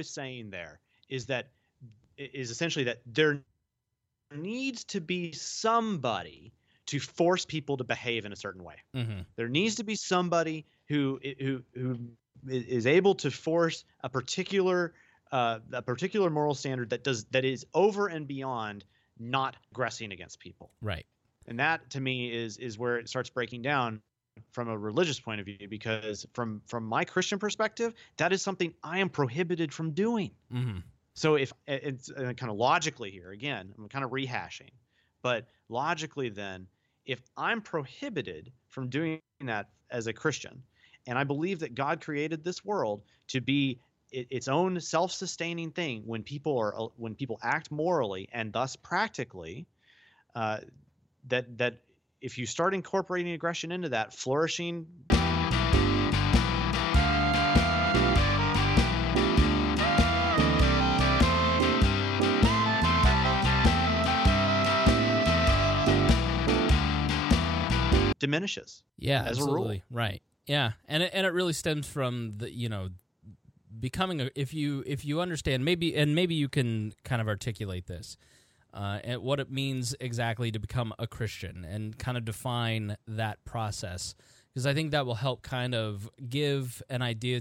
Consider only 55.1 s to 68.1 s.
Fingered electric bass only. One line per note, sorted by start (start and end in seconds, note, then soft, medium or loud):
55.12 55.43 E2 medium
55.50 55.68 B1 medium
55.73 56.03 G1 medium
56.12 56.29 G1 medium
56.33 56.81 B1 medium
56.94 57.42 D2 medium
57.55 57.86 E2 medium
57.94 58.11 B1 medium
58.16 58.47 G1 medium
58.55 58.72 G1 medium
58.77 59.25 B1 medium
59.37 59.86 D2 medium
59.99 60.30 E2 medium
60.38 60.55 D2 medium
60.60 60.91 C2 medium
60.98 61.16 C2 medium
61.21 61.69 E2 medium
61.82 62.30 G2 medium
62.42 62.74 A2 medium
62.82 62.99 E2 medium
63.03 63.34 C2 medium
63.43 63.61 C2 medium
63.65 64.13 E2 medium
64.25 64.74 G2 medium
64.86 65.17 A2 medium
65.26 65.43 E2 medium
65.48 65.79 G1 medium
65.87 66.05 G1 medium
66.08 66.57 B1 medium
66.70 67.18 D2 medium
67.31 67.62 E2 medium
67.69 67.87 B1 medium
67.92 68.13 G1 medium